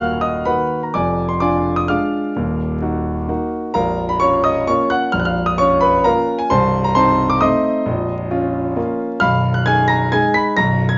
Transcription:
grand piano
Already playing: D#1 D#2 A#3 F#4 F5 G#5 F6 F#6 G#6
0.21 D#5 D#6
0.45 D#3 A#3 F#4 B4 F#5 B5
0.83 A#5
0.94 F1 F2 D5 G#5 D6
1.29 C6
1.40 D4 F4 D5 G#5 D6
1.76 D#6
1.88 G#3 D4 F4 F5 D6 F6
2.36 D#1 D#2
2.82 D#4 F#4
3.28 A#3 D#4 F#4
3.74 A#0 A#1 A#4 F5 A#5
4.09 B5
4.20 C#4 F4 C#5 C#6
4.44 D#5 D#6
4.67 A#3 C#4 F4 C#5 C#6
4.90 F#5 F#6
5.12 A#0 A#1 F6
5.20 F#6
5.25 F5 F6
5.46 D#6
5.58 C#4 F4 C#5 C#6
5.81 B4 B5
6.04 A#3 C#4 F4 A#4 F5 A#5
6.39 G#5
6.50 C1 C2 C5 A5 C6
6.84 A#5
6.95 C4 D#4 C5 A5 C6
7.30 D6
7.41 A3 C4 D#4 D#5 C6 D#6
7.86 A#0 A#1
8.31 C#4 F4
8.76 A#3 C#4 F4
9.20 B0 B1 F5 B5 F6
9.54 F#6
9.66 D#4 G#4 G#5 G#6
9.88 A#5 A#6
10.12 G#3 D#4 G#4 G#5 G#6
10.34 B5 B6
10.57 B0 B1 A#5 A#6
10.89 G#6

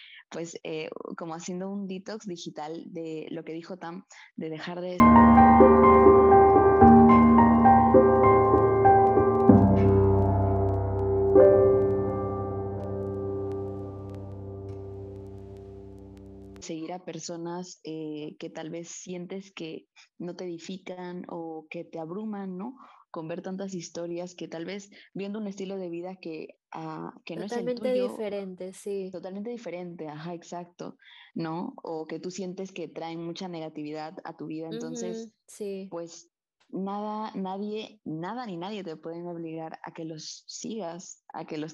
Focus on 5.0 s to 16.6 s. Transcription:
upright piano
Already playing: D#2 G5 C6
5.16 A#5
5.37 G5
5.60 C4 G4
5.83 C6
6.06 G4
6.31 G5
6.56 G4
6.81 D#2 G5
7.09 C6
7.38 A#5
7.65 G5
7.94 C4 G4
8.23 C6
8.53 G4
8.85 G5
9.17 G4
9.49 C2 G2
11.35 G4 C5
11.40 D5

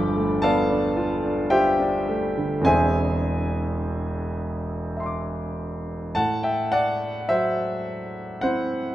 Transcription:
grand piano
Already playing: G1 G2 D3 F3 D5 G5 B5 D6
0.16 A3
0.42 B3 A4 D5 F5 A5
0.70 D4
0.97 F4
1.24 D4
1.50 F4 G4 C5 E5 G5
1.79 D4
2.09 A3
2.38 D3
2.61 E2 E3 C4 G#5
2.65 E1 D4 G#4 C5 E5
4.97 E5 C6
5.03 C6 D6
6.15 A2 F#5 A5
6.43 E5 G5
6.72 D5 F#5
7.29 F#3 C5 E5
8.41 C4 E4 C5 F#5

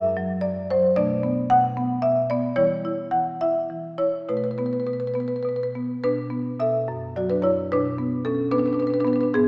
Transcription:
marimba
Already playing: F#2 E3 F#3 D4 E5
0.17 F#3
0.41 F#2 D5
0.70 F#3 C5
0.96 B2 A3 D4 D5
1.23 B3
1.50 B2 F#5
1.77 B3
2.02 B2 E5
2.30 B3 D5
2.56 E3 G3 E4 C#5
2.85 E4
3.11 E3 F#5
3.41 E4 E5
3.70 E3
3.98 E4 C#5
4.29 B2 A3 E4 B4
4.37 B4
4.44 B4
4.51 B4
4.58 B3 B4
4.66 B4
4.73 B4
4.80 B4
4.87 B2 B4
4.93 B4
5.00 B4
5.07 B4
5.14 B3 B4
5.20 B4
5.28 B4
5.36 B4
5.43 B2 B4
5.49 B4
5.56 B4
5.63 B4
5.75 B3
6.04 B2 D4 B4
6.30 B3
6.60 B2 A4 E5
6.88 F#2
7.16 F#3 F#4 D5
7.30 D4 B4
7.42 F#2 E4 C#5
7.72 B2 D4 B4
7.98 B3
8.25 B2 C#4 A4
8.51 B3 D4 B4
8.58 D4 B4
8.66 D4 B4
8.73 D4 B4
8.79 B2 D4 B4
8.87 D4 B4
8.94 B4
9.00 D4 B4
9.05 B3 D4 B4
9.13 D4 B4
9.21 D4 B4
9.34 G#2 B3 G#4

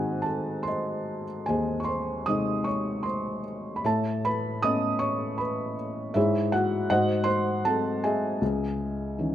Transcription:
felt piano
Already playing: G#2 D#3 C4 D#4 F#4 G#4 C5 D#5 F#5 G#5
0.22 A4 A5
0.63 C6
0.67 C5 D#5
1.46 D#2 G#4 C5 D#5 G#5
1.80 C#6
1.84 C6
1.89 C5
2.26 C3 G#3 D#4 D#5 D#6
2.64 C#5 C#6
3.03 C5 C6
3.76 B5
3.84 A2 A4 C#5 E5 A5
4.25 B4 B5
4.62 A3 B3 C#4 D#5 D#6
4.99 C#5 C#6
5.38 B4 B5
6.14 G#2 E4 G#4 C#5 E5
6.52 F#4 F#5
6.90 G#2 F#4 C5 D#5 F#5
7.24 C5 C6
7.65 F#3 G#3 C4 A4 A5
8.04 G#4 D#5 E5 G#5
8.41 C#2
9.19 D#3 E3 C#4

